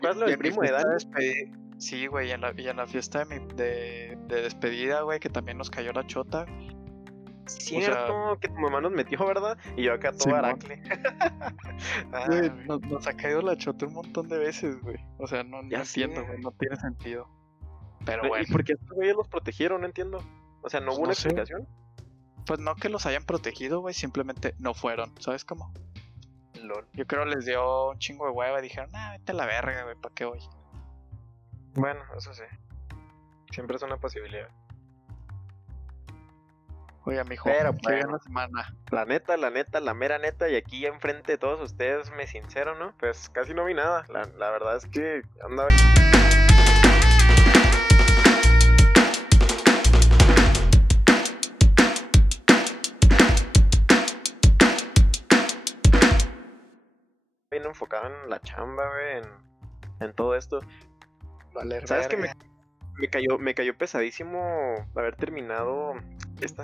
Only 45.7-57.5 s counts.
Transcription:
Already playing: A#1 G4, impact
45.78 closed hi-hat
45.96 G1 E4, kick, closed hi-hat
46.14 snare, closed hi-hat
46.31 closed hi-hat
46.49 A4, kick, closed hi-hat
46.58 snare
46.66 snare, closed hi-hat
46.76 closed hi-hat
46.84 G4, snare, closed hi-hat
46.93 snare
47.02 A#1 A4, closed hi-hat
47.11 closed hi-hat
47.19 G4, closed hi-hat
47.29 snare
47.37 kick, snare, closed hi-hat
47.46 snare
47.55 snare, closed hi-hat
47.64 kick
47.72 A#4, snare, closed hi-hat
47.90 kick, closed hi-hat
47.99 snare
48.08 kick, closed hi-hat
48.17 snare
48.25 snare, closed hi-hat
48.43 A#1, closed hi-hat
48.61 closed hi-hat
48.78 kick, closed hi-hat
48.96 snare, closed hi-hat
49.14 closed hi-hat
49.32 kick, closed hi-hat
49.41 snare
49.49 snare, closed hi-hat
49.58 closed hi-hat
49.67 snare, closed hi-hat
49.76 snare
49.84 A#1, closed hi-hat
49.93 snare
50.02 closed hi-hat
50.11 snare
50.20 G1, kick, snare, closed hi-hat
50.29 snare
50.37 snare, closed hi-hat
50.46 kick
50.55 E1, snare, closed hi-hat
50.73 kick, closed hi-hat
50.90 kick, closed hi-hat
51.08 snare, closed hi-hat
51.25 closed hi-hat
51.43 closed hi-hat
51.61 kick, closed hi-hat
51.78 snare, closed hi-hat
51.96 closed hi-hat
52.14 kick, closed hi-hat
52.31 closed hi-hat
52.49 snare, closed hi-hat
52.67 closed hi-hat
52.84 closed hi-hat
53.02 kick, closed hi-hat
53.11 snare
53.20 snare, closed hi-hat
53.29 kick
53.37 closed hi-hat
53.55 kick, closed hi-hat
53.72 kick, closed hi-hat
53.90 snare, closed hi-hat
54.08 closed hi-hat
54.26 closed hi-hat
54.43 kick, closed hi-hat
54.61 snare, closed hi-hat
54.79 closed hi-hat
54.96 kick, closed hi-hat
55.14 closed hi-hat
55.31 snare, closed hi-hat
55.49 closed hi-hat
55.67 closed hi-hat
55.85 kick, closed hi-hat
55.93 snare
56.02 snare, closed hi-hat
56.11 kick
56.20 closed hi-hat

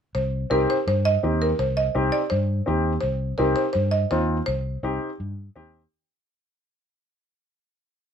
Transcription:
0.15 C2 C5
0.50 C2 C4 D#4 G4 A#4
0.70 C5
0.87 G2 C5
1.05 D#5
1.23 D#2 C4 D#4 G4
1.42 A#4
1.59 C2 C5
1.77 D#5
1.95 C2 C4 D#4 G4
2.12 D5
2.30 G2 C5
2.66 D#2 C4 D#4 G4
3.01 C2 C5
3.38 C2 C4 D#4 G4 A#4
3.56 C5
3.73 G2 C5
3.91 D#5
4.11 D#2 C4 D#4 F4 C5
4.46 C2 C5
4.83 C2 C4 D#4 G4
5.20 G2
5.56 D#2 C4 D#4 G4

